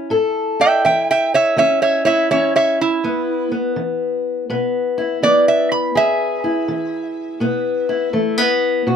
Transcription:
0.00 0.59 E4 medium
0.10 0.79 A2 medium
0.10 3.00 A4 medium
0.60 2.05 E4 medium
0.60 0.83 E5 medium
0.60 0.84 G5 medium
0.85 1.53 E3 medium
0.85 1.07 E5 medium
0.85 1.09 G5 medium
1.11 1.33 E5 medium
1.11 1.33 G5 medium
1.34 1.56 C#5 medium
1.34 1.58 E5 medium
1.56 2.25 E3 medium
1.56 2.30 C#4 medium
1.56 1.81 C#5 medium
1.56 1.81 E5 medium
1.82 2.04 C#5 medium
1.82 2.05 E5 medium
2.05 4.97 E4 medium
2.05 2.28 C#5 medium
2.05 2.30 E5 medium
2.31 2.99 E3 medium
2.31 3.01 C#4 medium
2.31 2.53 C#5 medium
2.31 2.54 E5 medium
2.56 2.78 C#5 medium
2.56 2.79 E5 medium
2.81 3.51 E4 medium
3.04 3.72 E2 medium
3.04 3.51 B3 medium
3.52 4.50 B3 medium
3.76 4.44 E3 medium
4.50 5.17 B2 medium
4.50 5.23 B3 medium
4.98 5.93 E4 medium
5.23 5.90 E3 medium
5.23 7.41 B3 medium
5.23 5.46 D5 medium
5.48 5.71 E5 medium
5.72 5.95 B5 medium
5.95 6.63 E2 medium
5.95 8.84 G#4 medium
5.95 8.11 E5 loud
6.44 7.88 E4 medium
6.68 7.36 E3 medium
7.40 8.09 B2 medium
7.40 8.13 B3 medium
7.89 8.84 E4 medium
8.13 8.82 E3 medium
8.13 8.38 A3 medium
8.38 8.87 B3 soft
8.87 8.96 B2 medium
8.87 8.96 F#4 medium

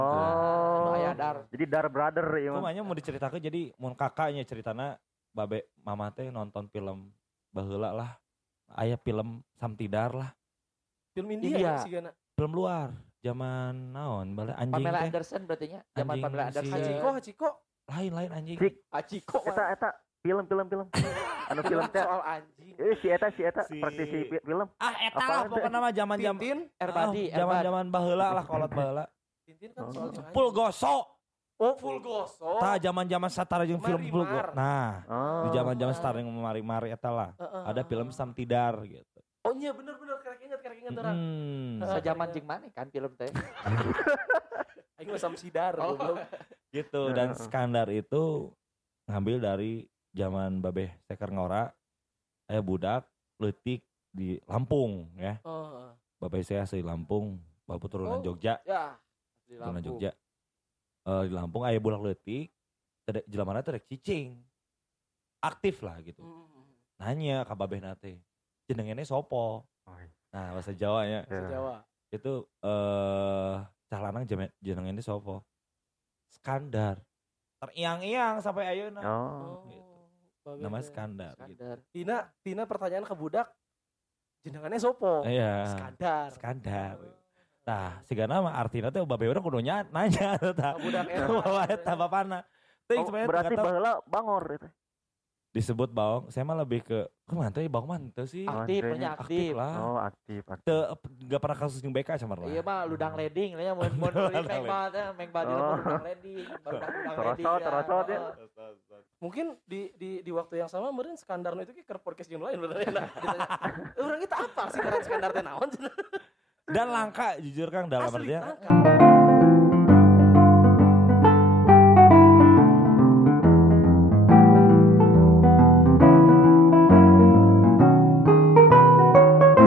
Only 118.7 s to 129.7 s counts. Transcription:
118.70 118.97 A#2 medium
118.70 118.83 D#3 medium
118.70 118.84 F3 medium
118.70 118.97 A#3 soft
118.70 118.85 D4 medium
118.84 118.99 D#3 medium
118.84 118.99 D#4 medium
118.99 119.41 D3 medium
118.99 119.86 A3 soft
118.99 119.27 C4 soft
118.99 120.34 F4 medium
119.28 119.86 C4 medium
119.41 119.70 E3 medium
119.72 119.87 F3 medium
119.88 120.77 G2 medium
119.88 120.33 D3 medium
119.88 120.63 B3 medium
119.88 120.18 D4 medium
120.19 120.79 D4 soft
120.35 120.78 D3 medium
120.35 120.78 F4 soft
120.64 120.78 B3 soft
120.79 121.66 G2 medium
120.79 121.21 D3 soft
120.79 121.09 B3 soft
120.79 122.39 D4 soft
121.09 122.58 B3 soft
121.22 122.09 D3 soft
121.22 121.68 A4 medium
121.67 122.54 G2 medium
121.67 121.96 G4 medium
121.96 122.10 F#4 medium
122.10 122.56 D3 medium
122.10 122.56 E4 medium
122.40 124.13 D4 medium
122.57 122.98 B2 medium
122.57 123.25 D3 soft
122.57 122.84 A3 soft
122.85 123.41 A3 soft
122.99 123.27 C3 medium
123.26 123.42 D3 medium
123.43 123.84 E2 medium
123.43 124.29 E3 soft
123.43 123.69 G#3 soft
123.70 124.26 G#3 soft
123.84 124.11 F2 medium
124.12 124.27 G#2 medium
124.29 125.14 A2 medium
124.29 124.69 E3 soft
124.29 124.54 G3 soft
124.29 125.42 B3 medium
124.29 125.00 G4 medium
124.55 126.01 G3 medium
124.69 125.98 E3 medium
125.00 126.00 A4 soft
125.14 126.01 E2 medium
125.43 126.00 B3 soft
125.59 125.85 B2 medium
125.86 125.99 C3 medium
126.00 126.44 C#3 medium
126.00 126.43 E3 medium
126.00 126.27 B3 medium
126.00 126.91 C#4 medium
126.00 126.71 E4 medium
126.29 126.87 B3 soft
126.44 126.87 E3 medium
126.73 126.89 E4 soft
126.89 127.34 F#2 medium
126.89 127.79 F#3 medium
126.89 127.18 A#3 medium
126.89 127.79 C#4 medium
126.89 127.82 E4 medium
127.19 127.79 A#3 soft
127.34 127.64 G#2 soft
127.64 127.79 A#2 soft
127.79 128.25 B2 medium
127.79 128.24 D#3 soft
127.79 129.55 C#4 soft
127.79 128.25 F#4 soft
128.25 129.13 D#3 medium
128.25 128.98 G#4 medium
128.56 128.65 A#4 medium
128.70 129.14 B2 medium
128.70 129.14 B4 medium
128.99 129.55 F#4 soft
129.14 129.55 D#3 medium
129.14 129.40 C#5 medium
129.41 129.57 C#5 medium
129.57 129.66 A2 medium
129.57 129.66 A3 soft
129.57 129.66 C4 soft
129.57 129.66 E4 soft
129.57 129.66 C5 medium

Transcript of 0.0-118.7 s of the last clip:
Oh. Nu aya dar. Jadi dar brother ya. Mang. Kumanya mau diceritakan jadi mun kakaknya ceritana babe mama teh nonton film baheula lah. Aya film Samtidar lah. Film India, India. sih Gana. Film luar. Zaman naon bala anjing Pamela teh. Anderson berarti nya. Zaman Anjing Pamela si- Anderson. Hachiko, Hachiko. Lain-lain anjing. Cik. Hachiko. Eta eta film film film. Anu film teh. soal anjing. Eh si eta si eta Si- praktisi fi- film. Ah eta lah pokoknya mah zaman-zaman Tintin, Erbadi, Ah, zaman-zaman baheula lah kolot baheula. Tintin kan soal anjing. Full goso. Oh, full goso. Tah zaman-zaman satara jeung film full go. Marimar. Nah, Oh. di zaman-zaman satara yang mari-mari eta lah. Heeh, Ada heeh. film Samtidar gitu. Oh iya bener-bener kerek inget, kerek inget orang. Hmm. Sejaman jeung mana kan film teh. Aing mah samsidar Oh. gitu dan skandar itu ngambil dari zaman babeh seker ngora aya budak letik di Lampung ya Oh. babeh saya asli Lampung bapak turunan Oh. Jogja Ya. Di turunan Lampung. Jogja Eh, di Lampung aya budak letik jelamana teh rek cicing aktif lah gitu Hmm. nanya ka babeh nate jenengnya sopo Oh, nah bahasa Jawanya Ya. Jawa. itu eh cah lanang jenengnya sopo Skandar teriang-iang sampai ayeuna Oh. Oh. gitu. namanya ya. Skandar gitu. Skandar. Tina, Tina pertanyaan ke budak. Jenengannya sopo? Iya. Skandar. Skandar. Tah, sigana mah artina teh babe urang kudu nya- nanya tah. Budak Bawa eta bapana. Oh, sebenarnya berarti baheula bangor itu. disebut baong, saya mah lebih ke ke mana teh baong mah teu sih. Aktif, nya Aktif aktif. lah. Oh, aktif aktif. Teu enggak pernah kasus jeung BK sama lah. Iya mah ludang leding nya mun mun Ludang meng bal teh meng bal di Oh. ludang leding, Terosot, terosot ya. Oh. Mungkin di di di waktu yang sama meureun Skandar nu itu ke podcast jeung lain bener ya. Ditanya, Urang kita apa sih karena Skandar teh naon? Dan langka jujur Kang dalam Asli, artian langka.